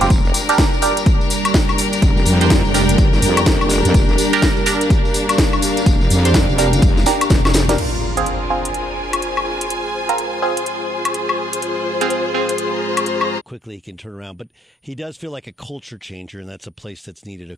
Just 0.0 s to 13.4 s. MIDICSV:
0, 0, Header, 1, 7, 480
1, 0, Start_track
1, 0, Tempo, 480000
1, 103, Time_signature, 4, 2, 24, 8
1, 13416, End_track
2, 0, Start_track
2, 0, Title_t, "String section"
2, 0, Program_c, 0, 48
2, 0, Note_on_c, 0, 65, 76
2, 0, Note_on_c, 0, 68, 70
2, 0, Note_on_c, 0, 70, 83
2, 0, Note_on_c, 0, 80, 88
2, 103, Note_off_c, 0, 80, 0
2, 104, Note_off_c, 0, 68, 0
2, 104, Note_on_c, 0, 62, 93
2, 314, Note_on_c, 0, 67, 76
2, 1141, Note_off_c, 0, 65, 0
2, 1483, Note_on_c, 0, 79, 71
2, 4625, Note_on_c, 0, 77, 71
2, 4778, Note_off_c, 0, 79, 0
2, 7784, Note_off_c, 0, 67, 0
2, 7784, Note_on_c, 0, 65, 85
2, 7971, Note_on_c, 0, 68, 80
2, 8258, Note_on_c, 0, 72, 82
2, 8353, Note_on_c, 0, 80, 83
2, 8609, Note_off_c, 0, 77, 0
2, 9539, Note_off_c, 0, 62, 0
2, 9663, Note_off_c, 0, 70, 0
2, 12722, Note_on_c, 0, 82, 91
2, 12843, Note_off_c, 0, 80, 0
2, 13416, Note_off_c, 0, 65, 0
2, 13416, Note_off_c, 0, 68, 0
2, 13416, Note_off_c, 0, 72, 0
2, 13416, Note_off_c, 0, 82, 0
2, 13416, End_track
3, 0, Start_track
3, 0, Title_t, "Synth stab"
3, 0, Program_c, 1, 62
3, 12, Note_on_c, 1, 60, 79
3, 12, Note_on_c, 1, 65, 71
3, 12, Note_on_c, 1, 67, 91
3, 92, Note_off_c, 1, 60, 0
3, 92, Note_off_c, 1, 65, 0
3, 92, Note_off_c, 1, 67, 0
3, 492, Note_on_c, 1, 62, 95
3, 492, Note_on_c, 1, 67, 87
3, 492, Note_on_c, 1, 70, 105
3, 801, Note_off_c, 1, 62, 0
3, 801, Note_off_c, 1, 67, 0
3, 801, Note_off_c, 1, 70, 0
3, 823, Note_on_c, 1, 67, 65
3, 824, Note_on_c, 1, 62, 75
3, 824, Note_on_c, 1, 70, 80
3, 981, Note_off_c, 1, 62, 0
3, 981, Note_off_c, 1, 67, 0
3, 981, Note_off_c, 1, 70, 0
3, 2412, Note_on_c, 1, 62, 71
3, 2412, Note_on_c, 1, 67, 66
3, 2412, Note_on_c, 1, 72, 82
3, 2721, Note_off_c, 1, 62, 0
3, 2721, Note_off_c, 1, 67, 0
3, 2721, Note_off_c, 1, 72, 0
3, 2743, Note_on_c, 1, 62, 74
3, 2743, Note_on_c, 1, 67, 66
3, 2743, Note_on_c, 1, 70, 79
3, 2901, Note_off_c, 1, 62, 0
3, 2901, Note_off_c, 1, 67, 0
3, 2901, Note_off_c, 1, 70, 0
3, 4332, Note_on_c, 1, 62, 94
3, 4332, Note_on_c, 1, 67, 86
3, 4332, Note_on_c, 1, 70, 107
3, 4641, Note_off_c, 1, 70, 0
3, 4642, Note_off_c, 1, 62, 0
3, 4642, Note_off_c, 1, 67, 0
3, 4663, Note_on_c, 1, 62, 76
3, 4663, Note_on_c, 1, 67, 69
3, 4664, Note_on_c, 1, 70, 81
3, 4821, Note_off_c, 1, 62, 0
3, 4821, Note_off_c, 1, 67, 0
3, 4821, Note_off_c, 1, 70, 0
3, 6252, Note_on_c, 1, 62, 72
3, 6252, Note_on_c, 1, 67, 66
3, 6252, Note_on_c, 1, 72, 80
3, 6561, Note_off_c, 1, 62, 0
3, 6561, Note_off_c, 1, 67, 0
3, 6561, Note_off_c, 1, 72, 0
3, 6583, Note_on_c, 1, 62, 74
3, 6583, Note_on_c, 1, 67, 65
3, 6583, Note_on_c, 1, 70, 82
3, 6741, Note_off_c, 1, 62, 0
3, 6741, Note_off_c, 1, 67, 0
3, 6741, Note_off_c, 1, 70, 0
3, 7063, Note_on_c, 1, 62, 76
3, 7063, Note_on_c, 1, 67, 70
3, 7063, Note_on_c, 1, 70, 81
3, 7282, Note_off_c, 1, 62, 0
3, 7282, Note_off_c, 1, 67, 0
3, 7282, Note_off_c, 1, 70, 0
3, 7691, Note_on_c, 1, 62, 80
3, 7691, Note_on_c, 1, 67, 73
3, 7691, Note_on_c, 1, 70, 89
3, 7772, Note_off_c, 1, 62, 0
3, 7772, Note_off_c, 1, 67, 0
3, 7772, Note_off_c, 1, 70, 0
3, 8172, Note_on_c, 1, 60, 90
3, 8172, Note_on_c, 1, 65, 84
3, 8172, Note_on_c, 1, 68, 101
3, 8481, Note_off_c, 1, 60, 0
3, 8481, Note_off_c, 1, 65, 0
3, 8481, Note_off_c, 1, 68, 0
3, 8503, Note_on_c, 1, 60, 69
3, 8503, Note_on_c, 1, 65, 65
3, 8503, Note_on_c, 1, 68, 80
3, 8661, Note_off_c, 1, 60, 0
3, 8661, Note_off_c, 1, 65, 0
3, 8661, Note_off_c, 1, 68, 0
3, 10091, Note_on_c, 1, 60, 70
3, 10091, Note_on_c, 1, 65, 63
3, 10091, Note_on_c, 1, 70, 75
3, 10401, Note_off_c, 1, 60, 0
3, 10401, Note_off_c, 1, 65, 0
3, 10401, Note_off_c, 1, 70, 0
3, 10423, Note_on_c, 1, 68, 76
3, 10424, Note_on_c, 1, 60, 70
3, 10424, Note_on_c, 1, 65, 63
3, 10581, Note_off_c, 1, 60, 0
3, 10581, Note_off_c, 1, 65, 0
3, 10581, Note_off_c, 1, 68, 0
3, 12011, Note_on_c, 1, 60, 92
3, 12011, Note_on_c, 1, 65, 85
3, 12011, Note_on_c, 1, 68, 99
3, 12321, Note_off_c, 1, 60, 0
3, 12321, Note_off_c, 1, 65, 0
3, 12321, Note_off_c, 1, 68, 0
3, 12343, Note_on_c, 1, 60, 74
3, 12343, Note_on_c, 1, 65, 64
3, 12343, Note_on_c, 1, 68, 80
3, 12501, Note_off_c, 1, 60, 0
3, 12501, Note_off_c, 1, 65, 0
3, 12501, Note_off_c, 1, 68, 0
3, 13416, End_track
4, 0, Start_track
4, 0, Title_t, "Analog synth pad"
4, 0, Program_c, 2, 89
4, 103, Note_on_c, 2, 55, 85
4, 103, Note_on_c, 2, 62, 78
4, 103, Note_on_c, 2, 70, 93
4, 7743, Note_off_c, 2, 55, 0
4, 7743, Note_off_c, 2, 62, 0
4, 7743, Note_off_c, 2, 70, 0
4, 7782, Note_on_c, 2, 56, 79
4, 7782, Note_on_c, 2, 72, 89
4, 7783, Note_on_c, 2, 65, 74
4, 13416, Note_off_c, 2, 56, 0
4, 13416, Note_off_c, 2, 65, 0
4, 13416, Note_off_c, 2, 72, 0
4, 13416, End_track
5, 0, Start_track
5, 0, Title_t, "Wobble bass"
5, 0, Program_c, 3, 39
5, 11, Note_on_c, 3, 29, 92
5, 88, Note_off_c, 3, 29, 0
5, 103, Note_on_c, 3, 29, 97
5, 328, Note_off_c, 3, 29, 0
5, 2023, Note_on_c, 3, 29, 93
5, 2248, Note_off_c, 3, 29, 0
5, 2262, Note_on_c, 3, 41, 98
5, 2627, Note_off_c, 3, 41, 0
5, 2651, Note_on_c, 3, 29, 100
5, 2968, Note_off_c, 3, 29, 0
5, 2983, Note_on_c, 3, 31, 91
5, 3208, Note_off_c, 3, 31, 0
5, 3223, Note_on_c, 3, 41, 101
5, 3588, Note_off_c, 3, 41, 0
5, 3611, Note_on_c, 3, 29, 96
5, 3828, Note_off_c, 3, 29, 0
5, 3851, Note_on_c, 3, 41, 97
5, 3928, Note_off_c, 3, 41, 0
5, 3943, Note_on_c, 3, 29, 97
5, 4168, Note_off_c, 3, 29, 0
5, 5863, Note_on_c, 3, 29, 99
5, 6088, Note_off_c, 3, 29, 0
5, 6104, Note_on_c, 3, 41, 99
5, 6468, Note_off_c, 3, 41, 0
5, 6491, Note_on_c, 3, 29, 101
5, 6808, Note_off_c, 3, 29, 0
5, 6823, Note_on_c, 3, 29, 93
5, 7048, Note_off_c, 3, 29, 0
5, 7303, Note_on_c, 3, 29, 96
5, 7768, Note_off_c, 3, 29, 0
5, 13416, End_track
6, 0, Start_track
6, 0, Title_t, "Impact"
6, 0, Program_c, 4, 103
6, 7783, Note_on_c, 4, 60, 66
6, 9703, Note_off_c, 4, 60, 0
6, 13416, End_track
7, 0, Start_track
7, 0, Title_t, "Drums"
7, 10, Note_on_c, 9, 42, 62
7, 11, Note_on_c, 9, 54, 43
7, 102, Note_off_c, 9, 42, 0
7, 102, Note_on_c, 9, 42, 51
7, 103, Note_on_c, 9, 36, 120
7, 108, Note_off_c, 9, 54, 0
7, 108, Note_on_c, 9, 54, 51
7, 202, Note_off_c, 9, 42, 0
7, 203, Note_off_c, 9, 36, 0
7, 208, Note_off_c, 9, 54, 0
7, 250, Note_on_c, 9, 54, 26
7, 342, Note_off_c, 9, 54, 0
7, 342, Note_on_c, 9, 46, 105
7, 342, Note_on_c, 9, 54, 99
7, 442, Note_off_c, 9, 46, 0
7, 442, Note_off_c, 9, 54, 0
7, 490, Note_on_c, 9, 42, 61
7, 498, Note_on_c, 9, 54, 40
7, 582, Note_on_c, 9, 38, 112
7, 583, Note_off_c, 9, 42, 0
7, 583, Note_on_c, 9, 36, 105
7, 583, Note_on_c, 9, 42, 50
7, 589, Note_off_c, 9, 54, 0
7, 589, Note_on_c, 9, 54, 51
7, 682, Note_off_c, 9, 38, 0
7, 683, Note_off_c, 9, 36, 0
7, 683, Note_off_c, 9, 42, 0
7, 689, Note_off_c, 9, 54, 0
7, 733, Note_on_c, 9, 54, 26
7, 820, Note_off_c, 9, 54, 0
7, 820, Note_on_c, 9, 54, 97
7, 823, Note_on_c, 9, 46, 103
7, 920, Note_off_c, 9, 54, 0
7, 923, Note_off_c, 9, 46, 0
7, 969, Note_on_c, 9, 54, 38
7, 971, Note_on_c, 9, 42, 63
7, 1062, Note_off_c, 9, 42, 0
7, 1062, Note_on_c, 9, 42, 51
7, 1063, Note_on_c, 9, 36, 122
7, 1069, Note_off_c, 9, 54, 0
7, 1070, Note_on_c, 9, 54, 45
7, 1162, Note_off_c, 9, 42, 0
7, 1163, Note_off_c, 9, 36, 0
7, 1170, Note_off_c, 9, 54, 0
7, 1211, Note_on_c, 9, 54, 25
7, 1302, Note_on_c, 9, 46, 102
7, 1307, Note_off_c, 9, 54, 0
7, 1307, Note_on_c, 9, 54, 94
7, 1402, Note_off_c, 9, 46, 0
7, 1407, Note_off_c, 9, 54, 0
7, 1450, Note_on_c, 9, 42, 62
7, 1450, Note_on_c, 9, 76, 78
7, 1457, Note_on_c, 9, 54, 38
7, 1541, Note_off_c, 9, 54, 0
7, 1541, Note_on_c, 9, 54, 53
7, 1542, Note_off_c, 9, 42, 0
7, 1542, Note_on_c, 9, 38, 115
7, 1542, Note_on_c, 9, 42, 50
7, 1543, Note_on_c, 9, 36, 106
7, 1550, Note_off_c, 9, 76, 0
7, 1641, Note_off_c, 9, 54, 0
7, 1642, Note_off_c, 9, 38, 0
7, 1642, Note_off_c, 9, 42, 0
7, 1643, Note_off_c, 9, 36, 0
7, 1691, Note_on_c, 9, 76, 65
7, 1692, Note_on_c, 9, 54, 26
7, 1783, Note_on_c, 9, 46, 106
7, 1788, Note_off_c, 9, 54, 0
7, 1788, Note_on_c, 9, 54, 84
7, 1791, Note_off_c, 9, 76, 0
7, 1883, Note_off_c, 9, 46, 0
7, 1888, Note_off_c, 9, 54, 0
7, 1925, Note_on_c, 9, 54, 40
7, 1931, Note_on_c, 9, 42, 61
7, 2023, Note_off_c, 9, 42, 0
7, 2023, Note_off_c, 9, 54, 0
7, 2023, Note_on_c, 9, 36, 111
7, 2023, Note_on_c, 9, 42, 53
7, 2023, Note_on_c, 9, 54, 49
7, 2122, Note_off_c, 9, 42, 0
7, 2123, Note_off_c, 9, 36, 0
7, 2123, Note_off_c, 9, 54, 0
7, 2171, Note_on_c, 9, 54, 28
7, 2255, Note_off_c, 9, 54, 0
7, 2255, Note_on_c, 9, 54, 81
7, 2263, Note_on_c, 9, 46, 98
7, 2355, Note_off_c, 9, 54, 0
7, 2363, Note_off_c, 9, 46, 0
7, 2406, Note_on_c, 9, 54, 40
7, 2411, Note_on_c, 9, 42, 61
7, 2502, Note_on_c, 9, 38, 115
7, 2503, Note_off_c, 9, 42, 0
7, 2503, Note_on_c, 9, 36, 100
7, 2503, Note_on_c, 9, 42, 53
7, 2506, Note_off_c, 9, 54, 0
7, 2508, Note_on_c, 9, 54, 48
7, 2602, Note_off_c, 9, 38, 0
7, 2603, Note_off_c, 9, 36, 0
7, 2603, Note_off_c, 9, 42, 0
7, 2608, Note_off_c, 9, 54, 0
7, 2648, Note_on_c, 9, 54, 22
7, 2743, Note_on_c, 9, 46, 98
7, 2746, Note_off_c, 9, 54, 0
7, 2746, Note_on_c, 9, 54, 88
7, 2843, Note_off_c, 9, 46, 0
7, 2846, Note_off_c, 9, 54, 0
7, 2892, Note_on_c, 9, 42, 67
7, 2902, Note_on_c, 9, 54, 36
7, 2983, Note_off_c, 9, 42, 0
7, 2983, Note_on_c, 9, 36, 117
7, 2983, Note_on_c, 9, 42, 54
7, 2986, Note_off_c, 9, 54, 0
7, 2986, Note_on_c, 9, 54, 46
7, 3083, Note_off_c, 9, 36, 0
7, 3083, Note_off_c, 9, 42, 0
7, 3086, Note_off_c, 9, 54, 0
7, 3131, Note_on_c, 9, 38, 34
7, 3136, Note_on_c, 9, 54, 26
7, 3223, Note_on_c, 9, 46, 102
7, 3225, Note_off_c, 9, 54, 0
7, 3225, Note_on_c, 9, 54, 95
7, 3231, Note_off_c, 9, 38, 0
7, 3323, Note_off_c, 9, 46, 0
7, 3325, Note_off_c, 9, 54, 0
7, 3372, Note_on_c, 9, 42, 62
7, 3372, Note_on_c, 9, 76, 82
7, 3376, Note_on_c, 9, 54, 35
7, 3460, Note_off_c, 9, 54, 0
7, 3460, Note_on_c, 9, 54, 51
7, 3463, Note_on_c, 9, 36, 101
7, 3463, Note_on_c, 9, 38, 112
7, 3464, Note_off_c, 9, 42, 0
7, 3464, Note_on_c, 9, 42, 51
7, 3472, Note_off_c, 9, 76, 0
7, 3560, Note_off_c, 9, 54, 0
7, 3563, Note_off_c, 9, 36, 0
7, 3563, Note_off_c, 9, 38, 0
7, 3564, Note_off_c, 9, 42, 0
7, 3612, Note_on_c, 9, 54, 25
7, 3612, Note_on_c, 9, 76, 69
7, 3695, Note_off_c, 9, 54, 0
7, 3695, Note_on_c, 9, 54, 96
7, 3703, Note_on_c, 9, 46, 101
7, 3712, Note_off_c, 9, 76, 0
7, 3795, Note_off_c, 9, 54, 0
7, 3803, Note_off_c, 9, 46, 0
7, 3852, Note_on_c, 9, 42, 66
7, 3853, Note_on_c, 9, 54, 39
7, 3943, Note_on_c, 9, 36, 115
7, 3944, Note_off_c, 9, 42, 0
7, 3944, Note_on_c, 9, 42, 54
7, 3950, Note_off_c, 9, 54, 0
7, 3950, Note_on_c, 9, 54, 50
7, 4043, Note_off_c, 9, 36, 0
7, 4044, Note_off_c, 9, 42, 0
7, 4049, Note_off_c, 9, 54, 0
7, 4088, Note_on_c, 9, 54, 23
7, 4181, Note_off_c, 9, 54, 0
7, 4181, Note_on_c, 9, 54, 97
7, 4184, Note_on_c, 9, 46, 98
7, 4281, Note_off_c, 9, 54, 0
7, 4284, Note_off_c, 9, 46, 0
7, 4330, Note_on_c, 9, 54, 38
7, 4332, Note_on_c, 9, 42, 64
7, 4423, Note_on_c, 9, 36, 99
7, 4423, Note_on_c, 9, 38, 117
7, 4424, Note_off_c, 9, 42, 0
7, 4424, Note_on_c, 9, 42, 52
7, 4426, Note_off_c, 9, 54, 0
7, 4426, Note_on_c, 9, 54, 49
7, 4523, Note_off_c, 9, 36, 0
7, 4523, Note_off_c, 9, 38, 0
7, 4523, Note_off_c, 9, 42, 0
7, 4526, Note_off_c, 9, 54, 0
7, 4568, Note_on_c, 9, 54, 23
7, 4660, Note_off_c, 9, 54, 0
7, 4660, Note_on_c, 9, 54, 90
7, 4664, Note_on_c, 9, 46, 101
7, 4760, Note_off_c, 9, 54, 0
7, 4764, Note_off_c, 9, 46, 0
7, 4812, Note_on_c, 9, 42, 71
7, 4815, Note_on_c, 9, 54, 35
7, 4903, Note_on_c, 9, 36, 115
7, 4904, Note_off_c, 9, 42, 0
7, 4904, Note_on_c, 9, 42, 58
7, 4910, Note_off_c, 9, 54, 0
7, 4910, Note_on_c, 9, 54, 45
7, 5003, Note_off_c, 9, 36, 0
7, 5004, Note_off_c, 9, 42, 0
7, 5010, Note_off_c, 9, 54, 0
7, 5051, Note_on_c, 9, 54, 24
7, 5141, Note_off_c, 9, 54, 0
7, 5141, Note_on_c, 9, 54, 79
7, 5144, Note_on_c, 9, 46, 101
7, 5241, Note_off_c, 9, 54, 0
7, 5244, Note_off_c, 9, 46, 0
7, 5292, Note_on_c, 9, 42, 65
7, 5292, Note_on_c, 9, 76, 83
7, 5295, Note_on_c, 9, 54, 34
7, 5383, Note_on_c, 9, 36, 99
7, 5383, Note_on_c, 9, 38, 118
7, 5384, Note_off_c, 9, 42, 0
7, 5384, Note_on_c, 9, 42, 54
7, 5386, Note_off_c, 9, 54, 0
7, 5386, Note_on_c, 9, 54, 50
7, 5392, Note_off_c, 9, 76, 0
7, 5483, Note_off_c, 9, 36, 0
7, 5483, Note_off_c, 9, 38, 0
7, 5484, Note_off_c, 9, 42, 0
7, 5486, Note_off_c, 9, 54, 0
7, 5531, Note_on_c, 9, 54, 25
7, 5532, Note_on_c, 9, 76, 69
7, 5624, Note_off_c, 9, 54, 0
7, 5624, Note_on_c, 9, 46, 101
7, 5624, Note_on_c, 9, 54, 79
7, 5632, Note_off_c, 9, 76, 0
7, 5724, Note_off_c, 9, 46, 0
7, 5724, Note_off_c, 9, 54, 0
7, 5769, Note_on_c, 9, 54, 37
7, 5772, Note_on_c, 9, 42, 67
7, 5861, Note_off_c, 9, 54, 0
7, 5861, Note_on_c, 9, 54, 52
7, 5863, Note_on_c, 9, 36, 117
7, 5864, Note_off_c, 9, 42, 0
7, 5864, Note_on_c, 9, 42, 57
7, 5961, Note_off_c, 9, 54, 0
7, 5963, Note_off_c, 9, 36, 0
7, 5964, Note_off_c, 9, 42, 0
7, 6011, Note_on_c, 9, 54, 23
7, 6103, Note_on_c, 9, 46, 102
7, 6111, Note_off_c, 9, 54, 0
7, 6112, Note_on_c, 9, 54, 89
7, 6203, Note_off_c, 9, 46, 0
7, 6212, Note_off_c, 9, 54, 0
7, 6252, Note_on_c, 9, 42, 68
7, 6252, Note_on_c, 9, 54, 36
7, 6339, Note_off_c, 9, 54, 0
7, 6339, Note_on_c, 9, 54, 51
7, 6343, Note_on_c, 9, 36, 98
7, 6343, Note_on_c, 9, 38, 124
7, 6344, Note_off_c, 9, 42, 0
7, 6344, Note_on_c, 9, 42, 55
7, 6439, Note_off_c, 9, 54, 0
7, 6443, Note_off_c, 9, 36, 0
7, 6443, Note_off_c, 9, 38, 0
7, 6443, Note_off_c, 9, 42, 0
7, 6494, Note_on_c, 9, 54, 24
7, 6583, Note_on_c, 9, 46, 104
7, 6588, Note_off_c, 9, 54, 0
7, 6588, Note_on_c, 9, 54, 91
7, 6683, Note_off_c, 9, 46, 0
7, 6688, Note_off_c, 9, 54, 0
7, 6729, Note_on_c, 9, 54, 38
7, 6732, Note_on_c, 9, 42, 68
7, 6823, Note_off_c, 9, 42, 0
7, 6823, Note_on_c, 9, 36, 119
7, 6823, Note_on_c, 9, 42, 60
7, 6828, Note_off_c, 9, 54, 0
7, 6828, Note_on_c, 9, 54, 54
7, 6923, Note_off_c, 9, 36, 0
7, 6923, Note_off_c, 9, 42, 0
7, 6928, Note_off_c, 9, 54, 0
7, 6971, Note_on_c, 9, 38, 37
7, 6973, Note_on_c, 9, 54, 25
7, 7060, Note_off_c, 9, 54, 0
7, 7060, Note_on_c, 9, 54, 89
7, 7064, Note_off_c, 9, 38, 0
7, 7064, Note_on_c, 9, 38, 61
7, 7064, Note_on_c, 9, 46, 97
7, 7159, Note_off_c, 9, 54, 0
7, 7164, Note_off_c, 9, 38, 0
7, 7164, Note_off_c, 9, 46, 0
7, 7212, Note_on_c, 9, 42, 68
7, 7212, Note_on_c, 9, 76, 81
7, 7216, Note_on_c, 9, 54, 37
7, 7298, Note_off_c, 9, 54, 0
7, 7298, Note_on_c, 9, 54, 44
7, 7303, Note_on_c, 9, 36, 104
7, 7304, Note_off_c, 9, 42, 0
7, 7304, Note_on_c, 9, 38, 79
7, 7304, Note_on_c, 9, 42, 55
7, 7312, Note_off_c, 9, 76, 0
7, 7398, Note_off_c, 9, 54, 0
7, 7403, Note_off_c, 9, 36, 0
7, 7403, Note_off_c, 9, 38, 0
7, 7403, Note_off_c, 9, 42, 0
7, 7449, Note_on_c, 9, 54, 23
7, 7452, Note_on_c, 9, 38, 72
7, 7452, Note_on_c, 9, 76, 69
7, 7536, Note_off_c, 9, 54, 0
7, 7536, Note_on_c, 9, 54, 90
7, 7544, Note_off_c, 9, 38, 0
7, 7544, Note_on_c, 9, 38, 98
7, 7544, Note_on_c, 9, 46, 102
7, 7552, Note_off_c, 9, 76, 0
7, 7636, Note_off_c, 9, 54, 0
7, 7644, Note_off_c, 9, 38, 0
7, 7644, Note_off_c, 9, 46, 0
7, 7692, Note_on_c, 9, 38, 89
7, 7692, Note_on_c, 9, 42, 72
7, 7693, Note_on_c, 9, 54, 39
7, 7784, Note_off_c, 9, 42, 0
7, 7784, Note_on_c, 9, 42, 50
7, 7784, Note_on_c, 9, 49, 78
7, 7792, Note_off_c, 9, 38, 0
7, 7793, Note_off_c, 9, 54, 0
7, 7884, Note_off_c, 9, 42, 0
7, 7884, Note_off_c, 9, 49, 0
7, 8172, Note_on_c, 9, 42, 63
7, 8264, Note_off_c, 9, 42, 0
7, 8264, Note_on_c, 9, 42, 51
7, 8364, Note_off_c, 9, 42, 0
7, 8652, Note_on_c, 9, 42, 64
7, 8744, Note_off_c, 9, 42, 0
7, 8744, Note_on_c, 9, 42, 51
7, 8844, Note_off_c, 9, 42, 0
7, 9132, Note_on_c, 9, 42, 60
7, 9132, Note_on_c, 9, 76, 69
7, 9224, Note_off_c, 9, 42, 0
7, 9224, Note_on_c, 9, 42, 50
7, 9232, Note_off_c, 9, 76, 0
7, 9324, Note_off_c, 9, 42, 0
7, 9372, Note_on_c, 9, 76, 59
7, 9472, Note_off_c, 9, 76, 0
7, 9612, Note_on_c, 9, 42, 64
7, 9704, Note_off_c, 9, 42, 0
7, 9704, Note_on_c, 9, 42, 51
7, 9804, Note_off_c, 9, 42, 0
7, 10092, Note_on_c, 9, 42, 58
7, 10183, Note_off_c, 9, 42, 0
7, 10183, Note_on_c, 9, 42, 48
7, 10283, Note_off_c, 9, 42, 0
7, 10572, Note_on_c, 9, 42, 65
7, 10663, Note_off_c, 9, 42, 0
7, 10663, Note_on_c, 9, 42, 51
7, 10763, Note_off_c, 9, 42, 0
7, 11052, Note_on_c, 9, 42, 58
7, 11052, Note_on_c, 9, 76, 67
7, 11143, Note_off_c, 9, 42, 0
7, 11143, Note_on_c, 9, 42, 49
7, 11152, Note_off_c, 9, 76, 0
7, 11243, Note_off_c, 9, 42, 0
7, 11292, Note_on_c, 9, 76, 59
7, 11392, Note_off_c, 9, 76, 0
7, 11532, Note_on_c, 9, 42, 62
7, 11623, Note_off_c, 9, 42, 0
7, 11623, Note_on_c, 9, 42, 49
7, 11723, Note_off_c, 9, 42, 0
7, 12011, Note_on_c, 9, 42, 57
7, 12103, Note_off_c, 9, 42, 0
7, 12103, Note_on_c, 9, 42, 48
7, 12203, Note_off_c, 9, 42, 0
7, 12491, Note_on_c, 9, 42, 61
7, 12583, Note_off_c, 9, 42, 0
7, 12583, Note_on_c, 9, 42, 50
7, 12683, Note_off_c, 9, 42, 0
7, 12971, Note_on_c, 9, 42, 56
7, 12971, Note_on_c, 9, 76, 70
7, 13063, Note_off_c, 9, 42, 0
7, 13063, Note_on_c, 9, 42, 47
7, 13071, Note_off_c, 9, 76, 0
7, 13163, Note_off_c, 9, 42, 0
7, 13211, Note_on_c, 9, 76, 57
7, 13311, Note_off_c, 9, 76, 0
7, 13416, End_track
0, 0, End_of_file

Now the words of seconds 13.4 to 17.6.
quickly he can turn around. But he does feel like a culture changer, and that's a place that's needed a